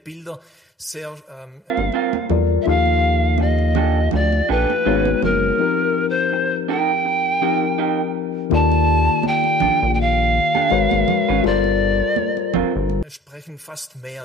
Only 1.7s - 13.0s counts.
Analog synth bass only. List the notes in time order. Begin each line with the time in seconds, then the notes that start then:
1.78 G1
2.30 E2
2.67 D#2
4.14 D2
4.50 A#1
4.87 G#1
5.23 F#1
8.52 D#2
9.62 A#1
9.83 A#1
10.72 G#1
10.93 G#1
11.29 G#1
11.45 G1
12.55 G1
12.76 G1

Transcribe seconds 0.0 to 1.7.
Bilder sehr ähm,